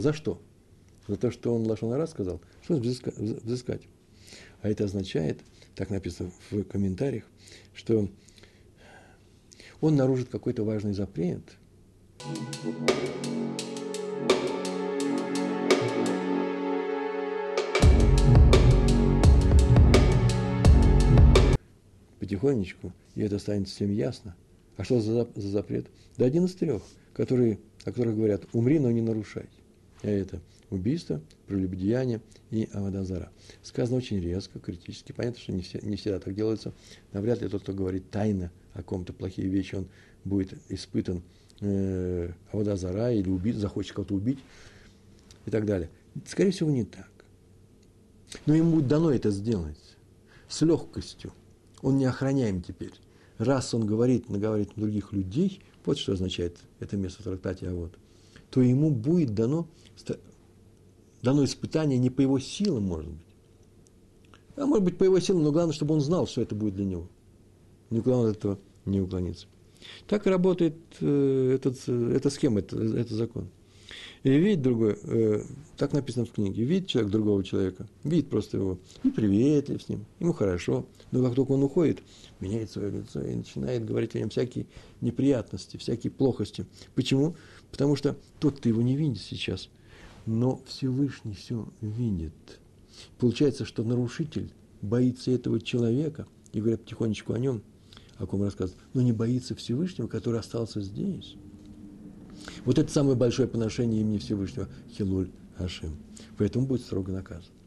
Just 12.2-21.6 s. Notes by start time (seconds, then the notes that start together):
Already playing: F#1 F#3 C#4 G#4 A4
12.35 closed hi-hat
12.53 closed hi-hat
12.70 F#1
12.88 snare, closed hi-hat
13.06 F#1, closed hi-hat
13.24 closed hi-hat
13.59 closed hi-hat
13.77 closed hi-hat
13.94 closed hi-hat
14.12 F#1
14.30 snare, closed hi-hat
14.47 closed hi-hat
14.65 closed hi-hat
15.00 F#1, closed hi-hat
15.18 closed hi-hat
15.35 closed hi-hat
15.53 F#1
15.71 snare, closed hi-hat
15.81 mid tom
15.88 F#1, closed hi-hat
16.06 closed hi-hat
17.57 snare
17.75 snare
17.82 F#1 F#3 C#4 G#4 A4, kick, closed hi-hat
18.00 closed hi-hat
18.18 closed hi-hat
18.28 mid tom
18.35 F#1, kick
18.53 snare, closed hi-hat
18.63 mid tom
18.71 F#1, closed hi-hat
18.88 closed hi-hat
19.23 kick, closed hi-hat
19.41 closed hi-hat
19.51 kick
19.59 closed hi-hat
19.69 mid tom
19.76 F#1, kick
19.94 snare, closed hi-hat
20.12 closed hi-hat, mid tom
20.22 mid tom
20.29 closed hi-hat
20.47 mid tom
20.53 mid tom
20.59 mid tom
20.65 F#1, kick, closed hi-hat
20.82 closed hi-hat
21.00 closed hi-hat
21.10 mid tom
21.18 F#1, kick
21.35 snare, closed hi-hat